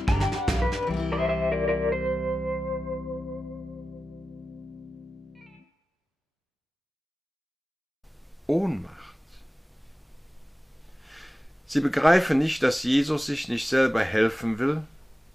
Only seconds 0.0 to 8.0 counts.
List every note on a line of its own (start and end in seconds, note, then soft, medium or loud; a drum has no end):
0.08 0.31 G1 medium
0.08 0.32 G3 medium
0.08 0.32 D4 medium
0.08 0.32 G4 medium
0.08 0.31 B4 medium
0.08 0.21 A#5 loud
0.08 kick loud
0.08 snare soft
0.20 0.35 G5 medium
0.20 snare soft
0.32 0.47 D4 soft
0.32 0.48 G4 soft
0.32 0.48 B4 soft
0.32 0.48 F#5 medium
0.32 snare soft
0.47 0.71 B1 loud
0.47 0.71 G3 medium
0.47 0.72 D4 medium
0.47 0.71 G4 medium
0.47 0.70 B4 medium
0.47 0.61 F5 medium
0.47 kick loud
0.47 snare loud
0.47 hi-hat pedal medium
0.62 0.87 B4 medium
0.71 0.89 D4 soft
0.71 0.88 G4 soft
0.71 0.87 B4 soft
0.71 muted upright bass stroke medium
0.71 snare soft
0.82 5.56 C3 medium
0.87 5.55 C2 medium
0.87 5.58 E3 medium
0.87 5.60 G3 medium
0.94 5.62 C4 medium
0.94 5.63 E4 loud
0.99 5.65 C5 medium
1.12 1.27 C5 medium
1.12 1.28 E5 medium
1.29 1.51 C5 medium
1.29 1.52 E5 medium
1.52 1.66 A#4 medium
1.52 1.68 D5 medium
1.68 1.90 A#4 medium
1.68 1.92 D5 medium
1.92 5.55 C5 loud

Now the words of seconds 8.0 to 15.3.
Ohnmacht. Sie begreifen nicht, dass Jesus sich nicht selber helfen will,